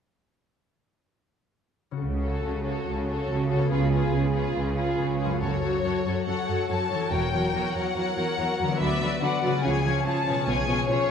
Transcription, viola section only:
2.22 2.64 F#4 soft
2.65 3.07 F#4 soft
3.08 3.49 F#4 soft
3.50 3.71 F#4 soft
3.70 3.90 F4 soft
3.91 4.33 F4 soft
4.34 4.75 F4 soft
4.76 5.19 F4 soft
5.21 5.42 F4 soft
5.42 5.63 F#3 soft
5.42 5.62 F#4 soft
5.64 5.84 F#3 soft
5.64 5.84 F#4 soft
5.85 6.06 F#3 soft
5.85 6.06 F#4 soft
6.08 6.28 F#3 soft
6.08 6.28 F#4 soft
6.30 6.49 F#3 soft
6.30 6.49 F#4 soft
6.50 6.70 F#3 soft
6.50 6.70 F#4 soft
6.71 6.91 F#3 soft
6.71 6.91 F#4 soft
6.92 7.12 F#3 soft
6.92 7.12 F#4 soft
7.13 7.32 F#3 soft
7.13 7.32 F#4 soft
7.33 7.54 F#3 soft
7.33 7.54 F#4 soft
7.55 7.74 F#3 soft
7.55 7.74 F#4 soft
7.75 7.95 F#3 soft
7.75 7.95 F#4 soft
7.96 8.16 F#3 soft
7.96 8.16 F#4 soft
8.17 8.37 F#3 soft
8.17 8.37 F#4 soft
8.38 8.59 F#3 soft
8.38 8.59 F#4 soft
8.60 8.79 F#3 soft
8.60 8.79 F#4 soft
8.80 9.00 F#3 soft
8.80 9.00 F#4 soft
9.01 9.21 F#3 soft
9.01 9.21 F#4 soft
9.22 9.42 F#3 soft
9.22 9.42 F#4 soft
9.43 9.63 F#3 soft
9.43 9.64 F#4 soft
9.64 9.82 F3 soft
9.64 9.83 C#4 soft
9.84 10.04 F3 soft
9.84 10.04 C#4 soft
10.05 10.25 F3 soft
10.05 10.25 C#4 soft
10.26 10.45 F3 soft
10.26 10.44 C#4 soft
10.46 10.67 F3 soft
10.46 10.67 C#4 soft
10.68 10.88 F3 soft
10.68 10.88 C#4 soft
10.89 11.09 F3 soft
10.89 11.09 C#4 soft

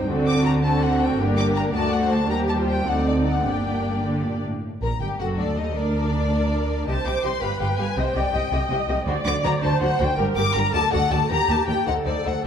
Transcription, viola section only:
0.07 0.59 C4 medium
0.07 0.59 D4 medium
0.62 1.17 C4 medium
0.62 1.16 D4 soft
1.18 1.73 A#3 medium
1.18 1.72 D4 medium
1.74 2.28 A3 medium
1.74 2.28 D4 medium
2.29 2.85 G3 medium
2.29 2.58 G4 medium
2.58 2.86 F4 soft
2.86 3.45 C4 soft
2.86 3.45 D#4 soft
3.45 4.44 A#3 soft
3.45 4.42 D4 soft
5.20 5.72 A4 soft
5.76 6.31 A#4 soft
6.32 6.86 A#4 soft
6.87 7.41 C5 medium
7.41 7.95 B4 medium
7.97 8.15 C5 medium
8.15 8.33 D5 medium
8.33 8.50 D#5 medium
8.51 9.05 D#5 medium
9.06 9.60 D5 medium
9.61 10.17 C5 medium
10.18 10.72 A#4 medium
10.73 11.30 A4 medium
11.30 11.85 G4 medium
11.86 12.45 A4 medium

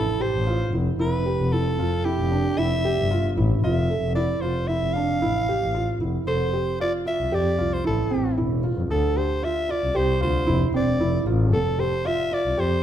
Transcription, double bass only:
0.00 0.18 A1 medium
0.34 0.69 A1 medium
0.73 0.97 F1 medium
1.00 1.23 F1 medium
1.39 1.63 F1 medium
1.78 2.02 F2 medium
2.18 2.54 F1 medium
2.58 2.81 F1 medium
2.98 3.21 G1 medium
3.37 3.61 A1 medium
3.64 3.99 F1 medium
4.03 4.38 F1 medium
4.42 4.66 F1 medium
4.82 5.06 F1 medium
5.21 5.45 A1 medium
5.62 5.97 A1 medium
6.01 6.25 F1 medium
6.28 6.51 F1 medium
7.20 7.31 C2 medium
7.33 7.44 F2 medium
7.59 7.71 C2 medium
7.85 8.09 A1 medium
8.12 8.23 A1 medium
8.38 8.73 E1 medium
8.77 8.89 F2 medium
8.90 9.14 D2 medium
9.83 9.94 C2 medium
9.96 10.07 C2 medium
10.22 10.34 D2 medium
10.48 10.72 F1 medium
10.74 11.02 E1 medium
11.00 11.24 F1 medium
11.26 11.55 A1 medium
11.53 11.77 F1 medium
12.45 12.57 C2 medium
12.58 12.70 F2 medium

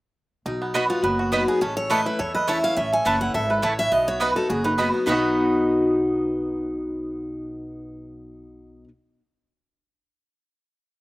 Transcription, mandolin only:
0.74 0.84 B3 medium
0.74 0.84 F#4 loud
0.74 0.84 D#5 medium
0.74 0.85 B5 medium
1.32 1.42 B3 medium
1.32 1.42 F#4 medium
1.32 1.42 D#5 loud
1.32 1.43 B5 medium
1.90 2.00 A3 medium
1.90 2.00 E4 medium
1.90 2.00 C#5 loud
1.90 2.00 A5 medium
2.47 2.57 A3 medium
2.47 2.58 E4 medium
2.47 2.58 C#5 medium
2.47 2.58 A5 loud
3.05 3.15 A3 medium
3.05 3.15 E4 loud
3.05 3.15 C#5 medium
3.05 3.16 A5 medium
3.62 3.72 A3 medium
3.62 3.73 E4 loud
3.62 3.73 C#5 medium
3.62 3.73 A5 medium
4.20 4.30 B3 medium
4.20 4.30 F#4 medium
4.20 4.30 D#5 loud
4.20 4.31 B5 medium
4.78 4.88 B3 medium
4.78 4.88 F#4 medium
4.78 4.88 D#5 medium
4.78 4.88 B5 medium
5.06 8.87 B3 medium
5.06 8.88 F#4 loud
5.06 8.89 D#5 loud
5.06 8.89 B5 medium

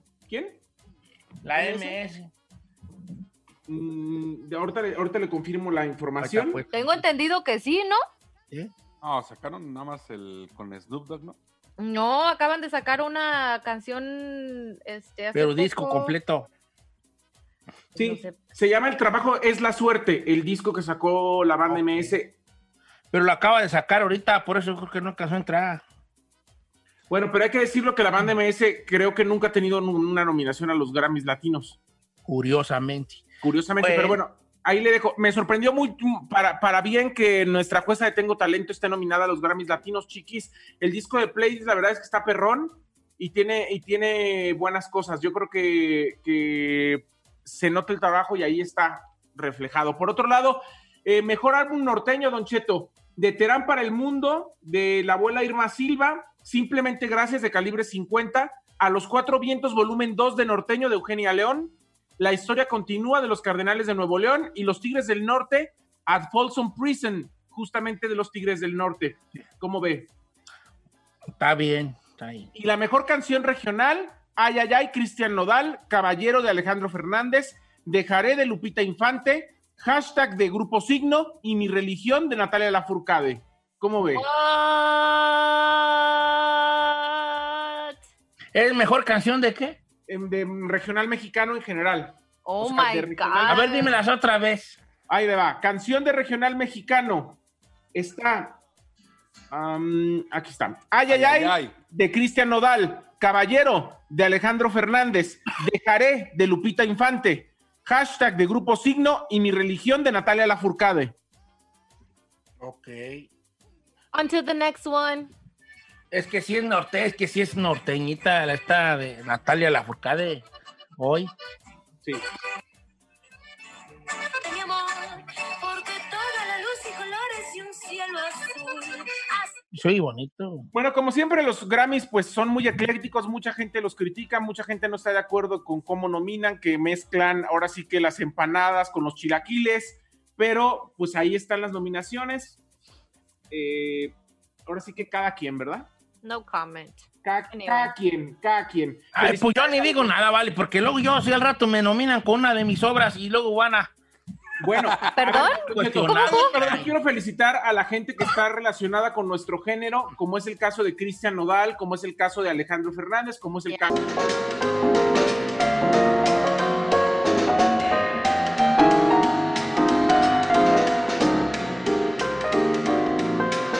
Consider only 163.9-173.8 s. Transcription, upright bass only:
163.96 164.28 A#1 medium
164.29 164.61 C2 medium
164.61 164.93 G#1 medium
164.94 165.26 A#1 medium
165.26 165.59 C2 medium
165.60 165.92 D2 medium
165.93 166.25 D#2 medium
166.26 166.46 C#2 medium
166.47 muted upright bass stroke soft
166.58 166.91 F2 medium
166.91 167.11 F#2 medium
167.13 muted upright bass stroke soft
167.25 167.57 G#2 medium
167.58 167.78 A#2 medium
167.79 muted upright bass stroke soft
167.91 168.03 G#2 medium
168.03 168.12 G2 soft
168.13 168.23 D#2 medium
168.24 168.56 F2 medium
168.57 168.77 D#2 medium
168.78 muted upright bass stroke soft
168.90 169.10 A#1 medium
169.11 muted upright bass stroke soft
169.23 169.54 G#1 medium
169.55 169.75 F#1 medium
169.76 muted upright bass stroke soft
169.88 170.08 F1 medium
170.09 muted upright bass stroke soft
170.20 170.53 G#1 medium
170.54 170.86 A#1 medium
170.87 171.19 B1 medium
171.20 171.52 C#2 medium
171.53 171.85 C2 medium
171.86 172.06 F2 medium
172.07 muted upright bass stroke soft
172.19 172.51 C#2 medium
172.52 172.84 D#2 medium
172.85 173.17 G#1 medium
173.18 173.50 A#1 medium
173.51 173.71 C2 medium
173.72 muted upright bass stroke soft

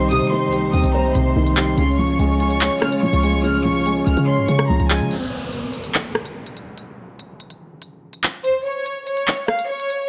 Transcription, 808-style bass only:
0.00 0.23 C2 loud
0.21 0.49 D#3 loud
0.48 0.72 C2 loud
0.74 0.84 D#2 loud
0.84 1.14 C2 loud
1.15 1.35 C2 loud
1.36 1.76 C2 loud
1.78 2.18 C#2 loud
2.19 2.69 C#2 loud
3.13 4.03 C#2 loud
4.07 4.17 C#2 loud
4.17 4.40 C#3 loud
4.38 4.48 G#2 loud
4.49 4.69 C#3 loud
4.69 4.79 C#2 loud
4.80 5.02 C#2 loud
5.01 5.11 C#3 loud

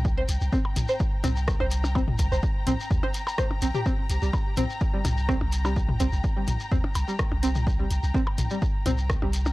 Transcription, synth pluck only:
0.17 0.23 C5 loud
0.52 0.58 C4 loud
0.89 0.94 C5 loud
1.24 1.30 C4 loud
1.60 1.66 C5 loud
1.95 2.01 C4 loud
2.32 2.37 C5 loud
2.67 2.73 C4 loud
3.03 3.08 C5 loud
3.38 3.47 C5 medium
3.62 3.68 C4 medium
3.75 3.80 G4 loud
3.86 3.92 C4 loud
4.22 4.30 G3 medium
4.57 4.63 C4 loud
4.93 5.01 G3 medium
5.29 5.34 C4 loud
5.65 5.73 G3 medium
6.00 6.06 C4 loud
6.37 6.44 G3 medium
6.72 6.77 C4 medium
7.08 7.16 G3 medium
7.43 7.49 C4 loud
7.79 7.87 G3 medium
8.14 8.20 C4 loud
8.51 8.59 G3 medium
8.86 8.92 C4 loud
9.22 9.30 G3 medium

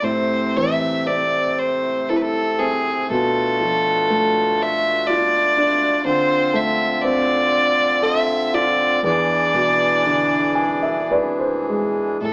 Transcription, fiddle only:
0.04 0.58 C5 medium
0.57 1.09 E5 medium
1.07 1.60 D5 medium
1.59 2.11 C5 medium
2.09 2.18 A4 medium
2.16 2.23 B4 medium
2.22 2.61 A4 medium
2.59 3.09 G#4 medium
3.11 4.64 A4 medium
4.62 5.08 E5 medium
5.07 6.04 D5 medium
6.06 6.57 C5 medium
6.55 6.94 E5 medium
6.94 7.03 E5 medium
7.02 8.05 D5 medium
8.04 8.56 E5 medium
8.54 9.04 D5 medium
9.05 11.08 D5 medium
12.22 12.32 A4 medium

